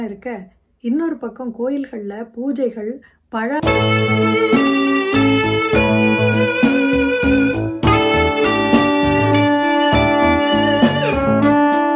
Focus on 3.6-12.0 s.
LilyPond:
<<
  \new Staff \with { instrumentName = "Lead electric guitar" } { \time 7/8 \key a \mixolydian \tempo 4 = 100 a'4. g'4 a'4 | b'2. r8 | a'4 g'8 g'4 d''4 | d''2 r4. | }
  \new Staff \with { instrumentName = "Grand piano" } { \time 7/8 \key a \mixolydian <a e' b' cis''>2.~ <a e' b' cis''>8 | <a e' b' cis''>2.~ <a e' b' cis''>8 | <a e' g' d''>2.~ <a e' g' d''>8 | <a e' g' e''>2.~ <a e' g' e''>8 | }
  \new Staff \with { instrumentName = "Tine electric piano" } { \time 7/8 \key a \mixolydian e'4 e'8 cis'4 cis'8 e'8 | e'4 e'8 cis'4 cis'8 e'8 | e'4 e'8 d'4 d'8 e'8 | e'4 e'8 d4 d'8 e'8 | }
  \new Staff \with { instrumentName = "Trombone" } { \time 7/8 \key a \mixolydian r2. r8 | r2. r8 | d'2.~ d'8~ | d'2 cis'8 d'4 | }
  \new Staff \with { instrumentName = "Analog synth bass" } { \clef bass \time 7/8 \key a \mixolydian a,,16 a,8 a,8 r4 r16 a,,8 a,,16 r16 | a,,16 a,8 a,8 r4 r16 a,,8 a,,16 r16 | a,,16 r16 e,16 r16 a,,8 g,,16 r16 g,,16 a,,8 r8. | a,,16 r16 e,16 r16 a,,8 g,,16 r16 g,,16 a,,8 r8. | }
  \new DrumStaff \with { instrumentName = "Drums" } \drummode { \time 7/8 <hh bd>8 hh8 hh8 <hh sn>8 hh8 hh8 hh8 | <hh bd>8 hh8 <hh sn>8 <hh sn>8 <hh bd>8 <hh bd>8 hh8 | <hh bd>8 <hh sn>8 hh8 <hh sn>8 <hh bd>8 hh8 hh8 | <hh bd>8 hh8 hh8 <hh sn>8 <hh bd>8 <hh sn>8 <hh sn>8 | }
>>